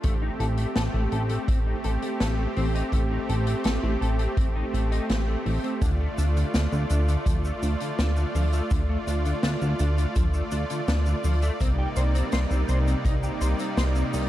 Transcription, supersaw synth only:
Already playing: A3
0.04 C4 G4
5.82 F4 D5
11.60 C3 G3 A#3 D#4

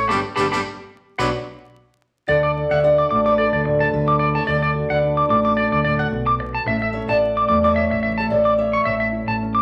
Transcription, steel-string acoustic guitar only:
0.09 G4 A4 B4
0.36 G4 A4 B4
0.51 G4 A4 B4
1.18 D4 F#4 B4
2.28 D5 F#5
2.70 C#5 E5
2.84 D5 F#5
3.26 B4 D5
3.67 C#5
3.82 B4 D5
3.93 F#4 B4
4.36 A4 C#5
4.47 A4 D5
4.91 B4 D5
6.93 C#5 E5
7.08 D5 F#5
7.64 C#5 E5
8.20 A4 C#5
8.30 A4 D5
8.58 C#5 E5

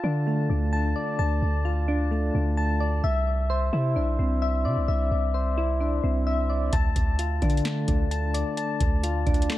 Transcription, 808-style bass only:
0.04 D3
0.50 D2
1.19 D2
1.42 D2
2.34 D2
3.04 C2
3.73 C3
3.96 B1
4.19 C2
4.65 C3
4.77 C2
4.88 C2
5.11 C2
6.04 C2
6.73 D2
6.96 D2
7.42 D3
7.88 D2
8.80 D2
9.27 D2

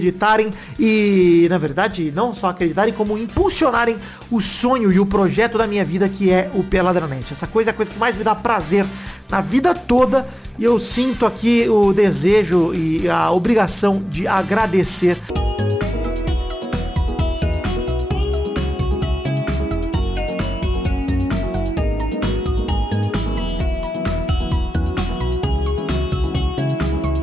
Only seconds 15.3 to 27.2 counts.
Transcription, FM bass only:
15.36 G#1
15.59 G#2
15.82 G#1
16.04 E1
16.73 E1
16.96 E1
17.19 E1
17.42 E2
17.65 E1
17.88 B1
18.11 C#2
18.56 C#2
18.79 C#2
19.02 C#2
19.25 C#3
19.48 C#2
19.71 E1
19.94 F#1
20.40 F#1
20.63 F#1
20.85 F#1
21.08 F#2
21.31 F#1
21.54 F#1
21.77 G#1
22.23 G#1
22.46 G#1
22.68 G#1
22.91 G#2
23.14 G#1
23.37 E1
24.06 E1
24.29 E1
24.52 E1
24.75 E2
24.98 E1
25.21 B1
25.43 C#2
25.89 C#2
26.12 C#2
26.35 C#2
26.58 C#3
26.81 C#2
27.04 C#2

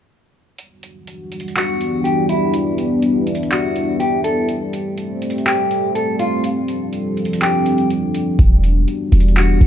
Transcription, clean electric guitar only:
1.57 F#4
2.04 G4
2.29 E4
3.52 F#4
4.00 G4
4.24 A4
5.46 G4
5.95 A4
6.19 F4
7.42 G4
9.37 F#4

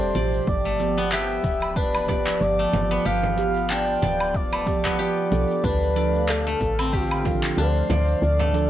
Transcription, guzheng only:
Already playing: A3 C4 D4 G4
0.15 D5
0.65 A3
0.98 B3
1.12 G4
1.77 D4
2.09 D5
2.59 A3
2.91 B3
3.05 G4
3.70 D4
4.02 D5
4.52 A3
4.85 B3
4.99 G4
5.64 D4
5.96 D5
6.47 A3
6.79 C4
6.93 G4
7.58 D4
7.90 D5
8.40 A3

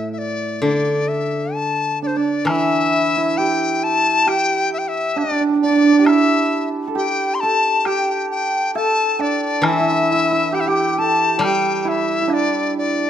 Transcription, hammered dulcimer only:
2.02 D4
2.16 D4
2.50 E4
3.17 E4
3.38 G4
4.27 G4
5.16 D4
5.23 D4
5.31 D4
5.40 D4
5.49 D4
5.56 D4
5.63 D4
5.70 D4
5.76 D4
5.84 D4
5.92 D4
5.99 G4
6.05 E4
6.87 A4
6.95 G4
7.43 A4
7.86 G4
8.75 A4
9.19 D4
9.64 E4
9.72 E4
9.80 E4
9.87 E4
9.92 E4
10.02 E4
10.11 E4
10.15 E4
10.31 E4
10.52 G4
10.68 G4
10.98 A4
11.38 A4
11.44 G4
11.85 E4
12.22 E4
12.27 D4

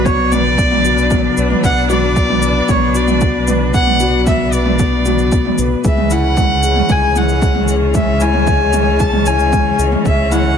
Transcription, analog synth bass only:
Already playing: B1
1.37 B1
1.63 B1
2.69 B1
5.58 B1
5.85 C#2
6.90 C#2
9.79 C#2
10.06 C#2

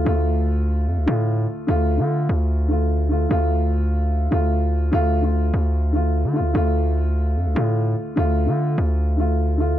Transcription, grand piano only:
Already playing: D3 A3 F4
0.05 D3 A3 F4
1.06 D3 A3 F4
1.67 D3 A3 F4
1.97 D3 A3 F4
2.68 D3 A3 F4
3.09 D3 A3 F4
3.29 D3 A3 F4
4.31 D3 A3 F4
4.91 D3 A3 F4
5.22 D3 A3 F4
5.93 D3 A3 F4
6.33 D3 A3 F4
6.54 D3 A3 F4
7.55 D3 A3 F4
8.16 D3 A3 F4
8.46 D3 A3 F4
9.17 D3 A3 F4
9.58 D3 A3 F4

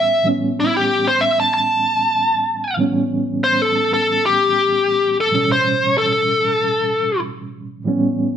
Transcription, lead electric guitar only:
Already playing: E5
0.60 E4
0.77 G4
1.07 C5
1.21 E5
1.40 A5
1.54 A5
3.44 C5
3.62 A4
3.93 A4
4.26 G4
5.21 A4
5.52 C5
5.98 A4

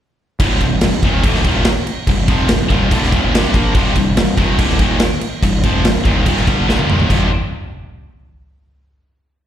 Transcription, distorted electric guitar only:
0.40 C2 G2 C3
0.63 C2 G2
0.84 C2 G2
1.04 D#2 A#2 D#3
1.24 D2 A2 D3
1.45 D#2 A#2 D#3
2.09 C2 G2
2.28 F2 C3 F3
2.49 C2 G2
2.70 D#2 A#2 D#3
2.91 D2 A2 D3
3.12 D#2 A#2 D#3
3.33 C2 G2 C3
3.54 A#2 F3 A#3
3.75 C2 G2 C3
3.96 C2 G2
4.17 C2 G2
4.38 D#2 A#2 D#3
4.57 D2 A2 D3
4.79 D#2 A#2 D#3
5.43 C2 G2
5.64 F2 C3 F3
5.85 C2 G2
6.06 D#2 A#2 D#3
6.27 D#2 A#2 D#3
6.46 G2 D3 G3
6.68 C2 G2 C3
6.88 D#2 A#2 D#3
7.09 C2 G2 C3

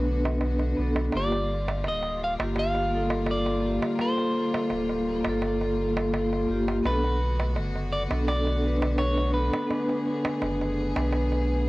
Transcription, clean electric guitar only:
1.16 D5
1.88 D#5
2.24 F5
2.59 F5
3.31 D5
4.01 C5
6.86 B4
7.92 D5
8.28 D5
8.99 C#5
9.34 B4

